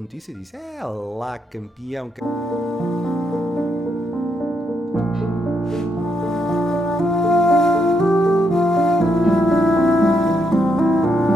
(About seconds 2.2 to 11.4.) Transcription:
2.20 2.75 A#2 soft
2.20 2.51 A#3 soft
2.20 3.04 C4 soft
2.20 2.25 D4 soft
2.20 4.40 D4 soft
2.25 2.68 D4 soft
2.51 2.94 A#3 soft
2.79 3.22 F3 soft
3.04 3.47 C4 soft
3.32 3.75 A#3 soft
3.57 4.01 D4 soft
3.86 4.29 A#3 soft
4.13 4.57 C4 soft
4.40 4.83 D4 soft
4.68 4.94 A#3 soft
4.94 6.94 A#1 soft
4.94 6.95 A#2 soft
5.21 5.61 A3 soft
5.46 5.86 D4 soft
5.72 6.12 A3 soft
5.95 6.37 F3 soft
5.95 7.01 D4 medium
6.22 6.63 A3 soft
6.49 6.89 F3 soft
6.73 7.14 D4 soft
6.99 7.39 F3 soft
6.99 8.02 F4 medium
7.24 7.64 A3 soft
7.50 7.90 D4 soft
7.74 8.15 A3 soft
8.00 8.40 F3 soft
8.00 8.49 G4 medium
8.26 8.66 A3 soft
8.50 8.91 F3 soft
8.50 9.03 F4 medium
8.76 9.01 D4 soft
9.00 10.99 A#1 soft
9.00 11.00 A#2 soft
9.00 10.54 E4 medium
9.26 9.66 G3 soft
9.51 9.91 D4 soft
9.77 10.17 C4 soft
10.02 10.42 G3 soft
10.27 10.68 E3 soft
10.52 10.93 G3 soft
10.52 10.81 C4 medium
10.78 11.19 C4 soft
10.78 11.06 E4 medium
11.03 11.35 A#2 soft
11.03 11.35 D4 medium
11.29 11.35 G3 soft

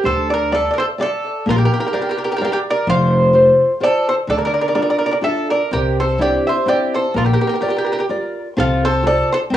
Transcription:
0.04 0.66 D2 medium
0.04 0.50 D4 soft
0.04 0.29 A4 medium
0.04 0.29 C5 medium
0.30 0.52 A#4 medium
0.30 0.50 D5 medium
0.51 0.71 A4 medium
0.51 0.90 D5 soft
0.51 0.69 D5 medium
0.51 0.90 E5 soft
0.51 0.90 F5 soft
0.71 0.78 A#4 medium
0.71 0.77 D5 medium
0.78 0.85 A4 medium
0.78 0.84 C5 medium
0.98 1.36 D5 soft
0.98 1.44 D5 medium
0.98 1.37 E5 soft
0.98 1.37 F5 medium
1.02 1.45 A4 medium
1.46 1.64 A#1 loud
1.46 1.92 A#3 medium
1.46 1.55 A#4 medium
1.50 1.56 F4 medium
1.56 1.64 G4 medium
1.56 1.63 A#4 medium
1.65 1.71 G4 medium
1.65 1.71 A#4 medium
1.73 1.78 G4 soft
1.73 1.78 A#4 medium
1.80 1.85 G4 medium
1.80 1.85 A#4 medium
1.86 1.92 G4 soft
1.86 1.91 A#4 medium
1.93 1.99 G4 soft
1.93 1.99 A#4 medium
1.93 2.31 A#4 soft
1.93 2.31 D5 soft
1.93 2.31 F5 medium
2.01 2.08 G4 soft
2.01 2.07 A#4 soft
2.09 2.16 G4 medium
2.09 2.15 A#4 medium
2.17 2.23 G4 soft
2.17 2.23 A#4 soft
2.24 2.29 G4 medium
2.24 2.30 A#4 medium
2.31 2.35 G4 medium
2.31 2.36 A#4 medium
2.36 2.42 G4 medium
2.36 2.43 A#4 medium
2.41 2.50 G4 medium
2.41 2.78 A#4 medium
2.41 2.78 D5 soft
2.41 2.79 F5 medium
2.45 2.51 A#4 medium
2.52 2.59 G4 medium
2.52 2.58 A#4 medium
2.70 2.88 A#4 medium
2.70 2.90 D5 medium
2.87 3.48 F1 loud
2.87 3.33 F3 medium
2.87 3.78 C5 medium
2.87 3.78 F5 medium
3.33 3.71 F4 medium
3.33 3.71 A4 soft
3.33 3.72 C5 medium
3.80 4.18 F4 soft
3.80 4.19 A4 soft
3.80 4.07 A4 medium
3.80 4.19 C5 medium
3.80 4.09 D5 loud
4.09 4.14 A4 medium
4.09 4.14 C5 medium
4.27 4.46 D2 medium
4.27 4.74 D3 medium
4.27 4.37 A4 medium
4.27 4.37 D5 medium
4.38 4.44 A#4 soft
4.38 4.45 D5 medium
4.45 4.52 A#4 medium
4.45 4.53 D5 medium
4.54 4.60 A#4 medium
4.54 4.60 D5 medium
4.61 4.67 A#4 medium
4.61 4.67 D5 medium
4.68 4.73 A#4 soft
4.68 4.74 D5 medium
4.75 5.13 D4 soft
4.75 5.14 F4 soft
4.75 5.14 A4 medium
4.75 4.81 A#4 medium
4.75 4.81 D5 medium
4.82 4.89 A#4 soft
4.82 4.89 D5 medium
4.90 4.97 A#4 medium
4.90 4.97 D5 medium
4.99 5.05 A#4 soft
4.99 5.05 D5 medium
5.06 5.10 A#4 medium
5.06 5.11 D5 medium
5.12 5.17 A#4 soft
5.12 5.18 D5 medium
5.22 5.61 D4 soft
5.22 5.61 F4 soft
5.22 5.61 A4 soft
5.22 5.48 A4 medium
5.22 5.48 E5 medium
5.50 5.70 A#4 medium
5.50 5.71 D5 medium
5.71 6.34 C2 medium
5.71 6.18 C3 medium
5.71 5.97 G4 medium
5.71 5.97 A#4 medium
6.00 6.19 A4 medium
6.00 6.19 C5 medium
6.18 6.57 C4 medium
6.18 6.58 D4 soft
6.18 6.58 E4 medium
6.18 6.45 G4 medium
6.18 6.45 D5 medium
6.47 6.68 C5 medium
6.47 6.68 E5 medium
6.66 7.05 C4 soft
6.66 7.05 D4 soft
6.66 7.05 E4 medium
6.66 6.92 G4 medium
6.66 6.95 D5 medium
6.94 7.14 A4 medium
6.94 7.16 C5 medium
7.14 7.33 A#1 medium
7.14 7.61 A#3 medium
7.14 7.24 F4 medium
7.14 7.23 A#4 medium
7.25 7.32 G4 soft
7.25 7.32 A#4 soft
7.33 7.40 G4 soft
7.33 7.40 A#4 medium
7.41 7.47 G4 soft
7.41 7.46 A#4 soft
7.47 7.54 G4 medium
7.47 7.53 A#4 medium
7.54 7.60 G4 soft
7.54 7.59 A#4 medium
7.61 8.00 F4 medium
7.61 7.68 G4 soft
7.61 7.67 A#4 soft
7.61 8.00 A#4 soft
7.61 8.01 D5 medium
7.68 7.76 G4 soft
7.68 7.75 A#4 soft
7.76 7.84 G4 medium
7.76 7.83 A#4 soft
7.84 7.91 G4 soft
7.84 7.91 A#4 medium
7.92 7.98 G4 medium
7.92 7.97 A#4 medium
7.98 8.05 G4 soft
7.98 8.04 A#4 medium
8.09 8.47 F4 soft
8.09 8.48 A#4 soft
8.09 8.48 D5 medium
8.57 9.19 C2 loud
8.57 9.03 C4 medium
8.57 8.83 F4 medium
8.57 8.82 A4 medium
8.85 9.04 A4 medium
8.85 9.06 C5 medium
9.03 9.41 F4 soft
9.03 9.41 A4 soft
9.03 9.30 A4 medium
9.03 9.42 C5 soft
9.07 9.30 D5 medium
9.32 9.39 A4 medium
9.32 9.38 C5 medium
9.50 9.56 C2 medium
9.50 9.56 C4 medium

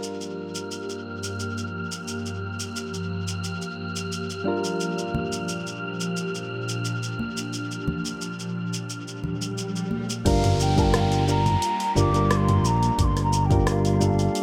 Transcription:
0.00 4.42 G2 medium
0.00 10.22 F3 medium
0.00 4.41 G3 medium
0.00 4.42 A#3 medium
0.00 4.42 D4 medium
0.00 4.43 F4 medium
0.00 10.22 G4 medium
0.00 4.43 A#4 medium
0.00 10.27 F6 medium
0.00 shaker soft
0.21 shaker soft
0.55 shaker medium
0.72 shaker soft
0.90 shaker soft
1.24 shaker medium
1.40 shaker soft
1.58 shaker soft
1.92 shaker medium
2.08 shaker soft
2.26 shaker soft
2.60 shaker medium
2.76 shaker soft
2.94 shaker soft
3.28 shaker medium
3.44 shaker soft
3.62 shaker soft
3.96 shaker medium
4.12 shaker medium
4.30 shaker soft
4.44 10.22 A#2 medium
4.44 9.87 G3 medium
4.44 9.87 D4 medium
4.44 10.22 D4 medium
4.44 9.88 F4 medium
4.44 9.89 A#4 medium
4.64 shaker medium
4.80 shaker soft
4.99 shaker soft
5.14 high conga medium
5.14 low conga medium
5.33 shaker medium
5.49 shaker medium
5.67 shaker soft
6.01 shaker medium
6.17 shaker soft
6.35 shaker soft
6.69 shaker medium
6.85 shaker medium
7.03 shaker soft
7.19 high conga medium
7.37 shaker medium
7.53 shaker soft
7.71 shaker soft
7.87 high conga medium
7.87 low conga medium
8.05 shaker medium
8.22 shaker medium
8.40 shaker soft
8.74 shaker medium
8.89 swell medium
8.89 shaker medium
9.08 shaker soft
9.24 low conga medium
9.42 shaker medium
9.58 shaker medium
9.76 shaker soft
9.91 high conga medium
10.10 shaker medium
10.25 11.55 G1 medium
10.25 10.70 G3 loud
10.25 14.42 G3 medium
10.25 14.42 A#3 medium
10.25 10.71 D4 medium
10.25 14.42 D4 medium
10.25 12.96 F4 medium
10.25 10.71 F4 medium
10.25 10.71 A#4 loud
10.25 10.58 F5 medium
10.25 kick loud
10.25 open hi-hat medium
10.25 downlifter medium
10.25 shaker soft
10.44 mid tom medium
10.44 open hi-hat soft
10.44 shaker soft
10.60 10.80 G5 loud
10.60 shaker medium
10.76 11.23 G3 medium
10.76 11.24 D4 medium
10.76 11.24 F4 medium
10.76 11.25 A#4 loud
10.76 10.84 A5 medium
10.76 kick loud
10.76 open hi-hat soft
10.76 shaker soft
10.83 10.97 G5 loud
10.94 11.01 F5 medium
10.94 cross-stick loud
10.94 mid tom medium
10.94 open hi-hat medium
10.94 shaker soft
11.00 11.25 G5 loud
11.12 open hi-hat soft
11.12 shaker soft
11.27 11.40 G3 medium
11.27 11.40 D4 medium
11.27 11.41 F4 medium
11.27 11.41 A#4 medium
11.27 11.93 A#5 loud
11.27 shaker medium
11.46 mid tom medium
11.46 open hi-hat soft
11.46 shaker soft
11.62 open hi-hat medium
11.62 shaker soft
11.80 open hi-hat soft
11.95 12.64 G1 medium
11.95 12.09 G3 medium
11.95 12.10 D4 medium
11.95 12.10 F4 medium
11.95 12.10 A#4 medium
11.95 12.33 D6 loud
11.95 mid tom medium
11.95 shaker medium
12.12 13.45 G3 medium
12.12 13.46 D4 medium
12.12 13.47 F4 medium
12.12 open hi-hat soft
12.12 shaker soft
12.16 13.47 A#4 medium
12.31 12.38 D6 loud
12.31 cross-stick loud
12.31 open hi-hat medium
12.31 shaker soft
12.37 12.68 C6 loud
12.49 mid tom medium
12.49 open hi-hat soft
12.64 12.89 A#1 medium
12.64 13.00 A#5 loud
12.64 shaker medium
12.83 open hi-hat soft
12.83 shaker soft
12.98 14.28 G1 medium
12.98 14.42 G4 medium
12.98 13.05 D6 medium
12.98 kick loud
12.98 mid tom medium
12.98 open hi-hat medium
12.98 shaker soft
13.04 13.21 C6 loud
13.17 cross-stick soft
13.17 open hi-hat soft
13.17 shaker soft
13.23 13.47 A#5 medium
13.33 shaker medium
13.45 13.70 G5 medium
13.50 13.97 G3 medium
13.50 13.97 D4 medium
13.50 13.97 F4 medium
13.50 13.98 A#4 medium
13.50 kick loud
13.50 mid tom medium
13.50 open hi-hat soft
13.50 shaker soft
13.67 14.42 F5 medium
13.67 cross-stick loud
13.67 open hi-hat medium
13.67 shaker soft
13.85 open hi-hat soft
13.85 shaker soft
13.99 14.42 G3 medium
13.99 14.42 D4 medium
13.99 14.42 F4 medium
13.99 mid tom medium
13.99 shaker medium
14.03 14.42 A4 medium
14.19 open hi-hat soft
14.19 shaker soft
14.35 open hi-hat medium
14.35 shaker soft

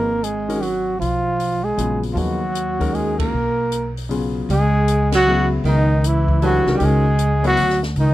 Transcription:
0.00 0.97 G#1 medium
0.00 0.24 A#3 medium
0.00 0.26 A#4 medium
0.23 0.62 G#3 medium
0.23 0.64 G#4 medium
0.23 closed hi-hat soft
0.48 0.61 D#3 medium
0.48 0.61 G#3 medium
0.48 0.61 C#4 medium
0.48 0.61 F#4 medium
0.48 0.61 A#4 medium
0.48 open hi-hat soft
0.60 0.98 F#3 medium
0.60 1.00 F#4 medium
0.60 open hi-hat soft
0.99 1.74 B1 medium
0.99 1.64 F3 medium
0.99 1.66 F4 medium
0.99 open hi-hat soft
1.40 open hi-hat soft
1.63 2.02 G#3 medium
1.63 2.03 G#4 medium
1.77 2.14 A#1 medium
1.77 2.37 C#3 medium
1.77 2.37 F#3 soft
1.77 2.37 B3 soft
1.77 2.37 F4 soft
1.77 2.15 G#4 medium
1.77 closed hi-hat soft
2.03 open hi-hat soft
2.13 3.28 D#2 medium
2.13 2.18 F3 soft
2.13 2.38 F3 soft
2.13 2.94 F#3 medium
2.13 2.39 A#3 soft
2.13 2.39 D#4 soft
2.13 2.17 F4 medium
2.13 2.96 F#4 medium
2.13 2.39 G#4 soft
2.13 open hi-hat soft
2.17 2.39 B4 soft
2.55 closed hi-hat soft
2.79 3.29 D#3 medium
2.79 3.30 G#3 medium
2.79 3.30 C#4 medium
2.79 3.30 F#4 medium
2.79 3.30 A#4 medium
2.79 kick medium
2.79 open hi-hat soft
2.93 3.18 G#3 medium
2.93 3.19 G#4 medium
2.93 open hi-hat soft
3.18 3.92 A#3 medium
3.18 3.93 A#4 medium
3.18 kick medium
3.18 ride medium
3.33 4.45 B1 medium
3.72 closed hi-hat soft
3.97 open hi-hat soft
4.09 4.48 C#3 medium
4.09 4.49 F#3 medium
4.09 4.49 B3 medium
4.09 4.49 F4 medium
4.09 4.49 G#4 medium
4.09 open hi-hat soft
4.49 5.61 C#2 medium
4.49 5.09 G#3 medium
4.49 5.10 G#4 medium
4.49 open hi-hat soft
4.88 closed hi-hat medium
5.12 5.50 F#3 medium
5.12 5.50 F#4 loud
5.12 snare medium
5.12 ride medium
5.27 5.85 C#3 medium
5.27 5.85 F#3 medium
5.27 5.85 B3 medium
5.27 5.86 E4 medium
5.27 5.86 G#4 medium
5.64 6.62 C#2 medium
5.64 6.07 D#3 medium
5.64 open hi-hat soft
5.68 6.09 D#4 medium
6.04 6.42 E3 medium
6.04 6.44 E4 medium
6.04 closed hi-hat medium
6.28 kick medium
6.42 6.64 E3 medium
6.42 6.72 F#3 medium
6.42 6.65 A3 medium
6.42 6.65 D4 medium
6.42 6.73 F#4 medium
6.42 6.65 G4 medium
6.42 6.65 B4 medium
6.42 open hi-hat soft
6.66 6.79 C2 medium
6.66 6.79 D#3 medium
6.66 6.80 G#3 medium
6.66 6.80 C#4 medium
6.66 6.81 F#4 medium
6.66 6.81 A#4 medium
6.66 snare soft
6.74 6.83 G3 medium
6.74 6.87 G4 medium
6.80 7.53 C#2 medium
6.80 7.03 D#3 medium
6.80 7.03 G#3 medium
6.80 7.45 G#3 medium
6.80 7.04 C#4 medium
6.80 7.04 F#4 medium
6.80 7.04 A#4 medium
6.80 open hi-hat soft
6.85 7.46 G#4 medium
7.19 closed hi-hat medium
7.43 7.56 F#3 medium
7.43 7.81 F#3 medium
7.43 7.56 B3 medium
7.43 7.56 E4 medium
7.43 7.56 A#4 medium
7.43 7.57 C#5 medium
7.43 open hi-hat soft
7.48 7.82 F#4 loud
7.57 7.94 D2 medium
7.57 open hi-hat soft
7.70 snare soft
7.83 snare soft
7.96 8.14 C#2 medium
7.96 8.14 D#3 medium
7.96 8.14 D#4 medium
7.96 open hi-hat soft

